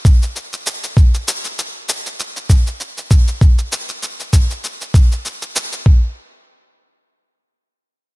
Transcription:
0.05 kick, shaker
0.22 shaker
0.36 shaker
0.53 shaker
0.66 shaker
0.84 shaker
0.97 kick, shaker
1.14 shaker
1.28 shaker
1.45 shaker
1.59 shaker
1.89 shaker
2.06 shaker
2.20 shaker
2.37 shaker
2.50 kick, shaker
2.67 shaker
2.80 shaker
2.97 shaker
3.11 kick, shaker
3.28 shaker
3.41 kick, shaker
3.58 shaker
3.72 shaker
3.89 shaker
4.03 shaker
4.20 shaker
4.33 kick, shaker
4.50 shaker
4.64 shaker
4.81 shaker
4.94 kick, shaker
5.12 shaker
5.25 shaker
5.42 shaker
5.56 shaker
5.73 shaker
5.86 kick

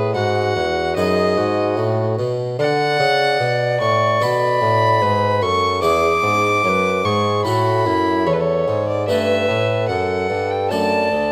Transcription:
Already playing: A2 G#4 B4
0.14 G#2 F#4 F#5
0.56 E2
0.96 F#2 D#4 G#4 B4 D#5
1.37 G#2 F#4
1.77 A2
2.18 B2
2.59 D3 D5 F#5
2.99 C#3
3.40 B2
3.80 A2 C#6
4.21 B2 B3 F#4 A4 B5
4.61 A2
5.01 G#2 B4
5.42 F#2 A4 C#6
5.82 E2 B3 E4 G#4 D6
6.23 G#2
6.63 F#2 C#5
6.69 B4
7.04 G#2 G#4 C#6
7.45 A2 A3 E4 F#4 A4 B5
7.85 F#2 E4
8.26 E2 A4 C#5
8.33 B4
8.40 C#5
8.67 G#2
8.88 D5
9.07 G2 A3 C#4 A4 B4 E5
9.48 A2
9.89 F#2 A4 F#5
10.29 G2
10.51 G5
10.70 F#2 A3 D4 A4 D5 A5
11.11 D2

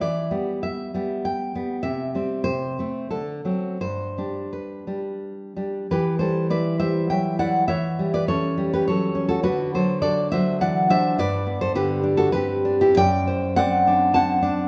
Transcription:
0.01 E3 D5
0.31 G3 B3
0.63 E5
0.94 G3 B3
1.25 G5
1.55 G3 B3
1.83 C3 E5
2.15 G3 C4
2.44 C3 C5
2.79 A3 C4
3.10 D3 A4
3.45 F#3 C4
3.81 G2 C5
4.18 G3 D4
4.53 B4
4.87 G3 D4
5.56 G3 D4
5.91 E3 G4 B4
6.19 G3 A4 C5
6.50 E4 B4 D5
6.79 G3 C5 E5
7.10 F#3 E5 G5
7.39 E4 D5 F#5
7.68 E3 C#5 E5
7.99 G3
8.14 B4 D5
8.28 C#4 A4 C#5
8.58 G3
8.73 G4 B4
8.88 F#3 A4 C#5
9.15 C#4
9.29 F#4 A4
9.43 D3 F#4 B4
9.74 F#3 A4 C5
10.02 D4 A4 D5
10.32 F#3 C5 E5
10.61 E3 D5 F#5
10.90 D4 C5 E5
11.18 G2 B4 D5
11.47 B3
11.61 A4 C5
11.75 D3 G4 B4
12.03 D4
12.17 F#4 A4
12.32 C4 G4 B4
12.65 D4
12.81 E4 G4
12.96 F#2 D5 G5
13.27 C5
13.56 C4 D5 F#5
13.87 D4
14.13 C4 F#5 A5
14.42 D4

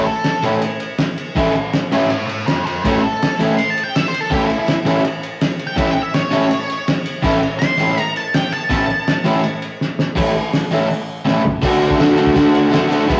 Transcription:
0.05 A4, ride
0.24 snare, ride
0.43 A2 E3 A3 C#4 E4, ride
0.62 ride
0.80 ride
0.98 snare, ride
1.18 ride
1.35 A2 E3 A3 C#4 E4, kick, crash
1.55 ride
1.73 snare, ride
1.92 A2 E3 A3 C#4 E4 C#5 E5, ride
2.10 C#5 E5, ride
2.27 C#5 E5, ride
2.46 A4 C5, snare, ride
2.65 A4 C5, ride
2.84 A2 E3 A3 C#4 E4 A4 C5, kick, ride
3.03 A4, ride
3.22 snare, ride
3.40 A2 E3 A3 C#4 E4, ride
3.57 C6, ride
3.70 A5
3.78 ride
3.84 G5
3.95 E5, snare, ride
4.08 C5
4.14 ride
4.20 A4
4.30 A2 E3 A3 C#4 E4 G4, kick, crash
4.47 E4, ride
4.59 E4
4.68 snare, ride
4.85 A2 E3 A3 C#4 E4, ride
5.05 ride
5.23 ride
5.41 snare, ride
5.59 ride
5.67 G5
5.76 A2 E3 A3 C#4 E4 E5, kick, ride
5.91 G5
5.96 ride
6.03 E5
6.14 C#5, snare, ride
6.31 A2 E3 A3 C#4 E4, ride
6.51 ride
6.70 ride
6.88 snare, ride
7.06 ride
7.22 A2 E3 A3 C#4 E4, kick, crash
7.43 ride
7.59 C6, snare, ride
7.78 A2 E3 A3 C#4 E4, ride
7.98 A#5, ride
8.16 A5, ride
8.34 G5, snare, ride
8.52 A5, ride
8.70 A2 E3 A3 C#4 E4, kick, ride
8.90 ride
9.08 snare, ride
9.25 A2 E3 A3 C#4 E4, ride
9.44 ride
9.62 ride
9.81 snare
9.99 snare
10.16 A2 E3 A3 C#4 E4, kick, crash
10.53 snare, open hi-hat
10.71 A2 E3 A3 C#4 E4
10.90 open hi-hat
11.25 A2 E3 A3 C#4 E4, snare
11.45 floor tom
11.62 D3 A3 D4 F#4, kick, crash
11.82 ride
11.91 kick
11.97 D3 A3 D4 F#4, snare, ride
12.16 A3 D4 F#4, ride
12.27 kick
12.34 D3 A3 D4 F#4, kick, ride
12.55 ride
12.71 D3 A3 D4 F#4, snare, ride
12.89 A3 D4 F#4, ride
13.07 E3 G#3 B3 E4, kick, ride

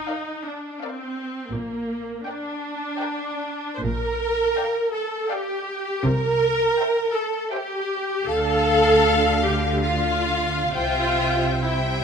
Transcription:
Already playing: D#4
0.08 A#4 D5 F5
0.46 D4
0.81 C4 A#4 D5 F5
1.53 A#1 A#2 A#3
2.25 D4 A#4 D5 G5
2.98 A#4 D5 G5
3.76 C5
3.82 A#1 A#2 A#4
4.58 D5 F5 G5
4.94 A4
5.30 G4 D5 F5 G5
6.04 C2 C3 A#4
6.80 C5 E5 G5
7.15 A4
7.53 G4 C5 E5 G5
8.26 D2 D3 A4 F5
9.44 G4
9.84 F4 F5
10.74 C2 C3 F4 C5 E5 G5
11.64 E4 C5 E5 G5

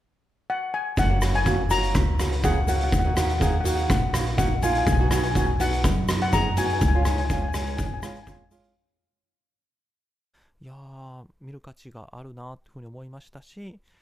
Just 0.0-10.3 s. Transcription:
0.50 F#5
0.74 G#5
0.97 F#1 F#5, kick, closed hi-hat, shaker
1.10 A#3 C#4 F#4
1.21 A#3 C#4 F#4, cross-stick, closed hi-hat, shaker
1.34 G#5, closed hi-hat
1.46 A#3 C#4 F#4, kick, closed hi-hat, shaker
1.70 A#3 C#4 F#4 A#5, closed hi-hat, shaker
1.83 closed hi-hat, shaker
1.95 C#2, kick, cross-stick, closed hi-hat, shaker
2.19 A#3 C#4 F#4, cross-stick, closed hi-hat, shaker
2.33 closed hi-hat
2.43 A#3 C#4 G#4 F#5, kick, closed hi-hat, shaker
2.67 A#3 C#4 F#4 F#5, closed hi-hat, shaker
2.76 F#5
2.81 F#5, closed hi-hat
2.92 D#2 F#5, kick, closed hi-hat, shaker
2.99 F#5
3.04 A#3 D#4 F#4 F#5
3.15 A#3 D#4 F#4 F#5, cross-stick, closed hi-hat, shaker
3.23 F#5
3.30 F#5, closed hi-hat, shaker
3.38 A#3 D#4 G#4 F#5, kick, closed hi-hat, shaker
3.45 F#5
3.53 F#5
3.61 A#3 F#5
3.65 D#4 F#4 F#5, closed hi-hat, shaker
3.75 F#5, closed hi-hat, shaker
3.83 F#5
3.90 A#1 F#5, kick, cross-stick, closed hi-hat, shaker
3.99 F#5
4.13 A#3 D#4 F#4, cross-stick, closed hi-hat, shaker
4.27 closed hi-hat
4.38 A#3 D#4 F#4 F#5, kick, closed hi-hat, shaker
4.62 A#3 D#4 F4 G#5, closed hi-hat, shaker
4.72 G#5, closed hi-hat
4.78 G#5
4.86 B1 G#5, kick, closed hi-hat, shaker
4.92 G#5
4.99 B3 D#4 F#4 G#5
5.08 B3 D#4 F#4 G#5, cross-stick, closed hi-hat, shaker
5.16 G#5
5.23 G#5, closed hi-hat
5.31 B3 G#5, kick, closed hi-hat
5.36 D#4 F#4 G#5, shaker
5.47 G#5
5.60 B3 D#4 F#4 F#5, closed hi-hat, shaker
5.73 closed hi-hat, shaker
5.84 F#2, kick, cross-stick, closed hi-hat, shaker
6.08 B3 D#4 F#4, cross-stick, closed hi-hat, shaker
6.21 F#5, closed hi-hat
6.33 B3 D#4 G#4 A#5, kick, closed hi-hat, shaker
6.57 B3 D#4 F#4 G#5, closed hi-hat, shaker
6.66 G#5, closed hi-hat
6.73 G#5
6.79 C#2 G#5, kick, closed hi-hat, shaker
6.88 G#5
6.94 G#3 C#4 F4 G#5
7.03 G#3 C#4 G#5, cross-stick, closed hi-hat, shaker
7.07 D#4 G#5
7.18 G#5, closed hi-hat
7.26 G#5
7.30 G#3 C#4 F4 G#5, kick, closed hi-hat, shaker
7.42 G#5
7.48 G#5
7.54 G#3 C#4 D#4 G#5, cross-stick, closed hi-hat, shaker
7.63 G#5, closed hi-hat, shaker
7.70 G#5
7.77 G#1 G#5, kick, closed hi-hat, shaker
7.86 G#5
7.94 G#5
8.00 G#3 C#4 F4 G#5, cross-stick, closed hi-hat, shaker
8.07 G#5
8.16 G#5, closed hi-hat
8.23 G#3 G#5, kick, shaker
8.27 C#4 F4, closed hi-hat
8.32 G#5
8.51 G#3 C#4 F4, closed hi-hat, shaker
8.64 closed hi-hat

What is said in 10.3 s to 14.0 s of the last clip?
いやー見る価値があるなっていうふうに思いましたし